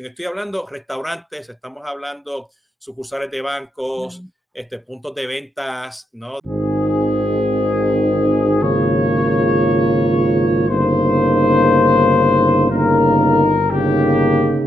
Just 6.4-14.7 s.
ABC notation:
X:1
M:4/4
L:1/16
Q:1/4=59
K:Ab
V:1 name="Trumpet section"
A8 d8 | c8 B4 G4 |]
V:2 name="French horn section"
E8 F8 | E8 E4 E4 |]
V:3 name="Euphonium"
C8 B,8 | B,8 B,3 z B,4 |]
V:4 name="Trombone" clef=bass
E,8 D,8 | D,8 D,3 z D,4 |]
V:5 name="Tuba" clef=bass
A,,,16 | G,,,16 |]